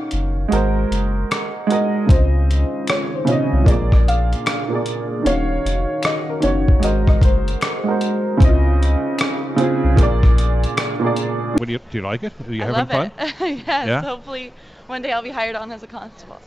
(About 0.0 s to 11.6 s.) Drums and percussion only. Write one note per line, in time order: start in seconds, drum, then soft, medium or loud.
0.11 closed hi-hat medium
0.52 closed hi-hat medium
0.92 closed hi-hat medium
1.31 finger snap medium
1.31 cross-stick loud
1.31 closed hi-hat medium
1.70 closed hi-hat medium
2.09 kick loud
2.09 closed hi-hat medium
2.51 closed hi-hat medium
2.87 finger snap medium
2.87 cross-stick loud
2.87 closed hi-hat medium
3.27 closed hi-hat medium
3.66 kick medium
3.66 closed hi-hat loud
3.92 kick medium
3.92 cross-stick soft
4.08 closed hi-hat medium
4.33 closed hi-hat soft
4.46 finger snap medium
4.46 cross-stick loud
4.46 closed hi-hat medium
4.86 closed hi-hat medium
5.26 closed hi-hat medium
5.66 closed hi-hat medium
6.03 finger snap medium
6.03 cross-stick loud
6.03 closed hi-hat medium
6.42 closed hi-hat medium
6.68 kick medium
6.83 closed hi-hat medium
7.08 kick medium
7.08 cross-stick soft
7.22 kick medium
7.22 closed hi-hat medium
7.48 closed hi-hat soft
7.61 finger snap medium
7.61 cross-stick loud
7.61 closed hi-hat medium
8.01 closed hi-hat medium
8.40 kick loud
8.40 closed hi-hat medium
8.83 closed hi-hat medium
9.18 finger snap medium
9.18 cross-stick loud
9.18 closed hi-hat medium
9.58 closed hi-hat medium
9.97 kick medium
9.97 closed hi-hat loud
10.23 kick medium
10.23 cross-stick soft
10.38 closed hi-hat medium
10.64 closed hi-hat soft
10.77 finger snap medium
10.77 cross-stick loud
10.77 closed hi-hat medium
11.16 closed hi-hat medium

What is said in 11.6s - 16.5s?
what do you do? You like it? Are you I having fun? yes. Yeah? Hopefully, one day I'll be hired on as a constable.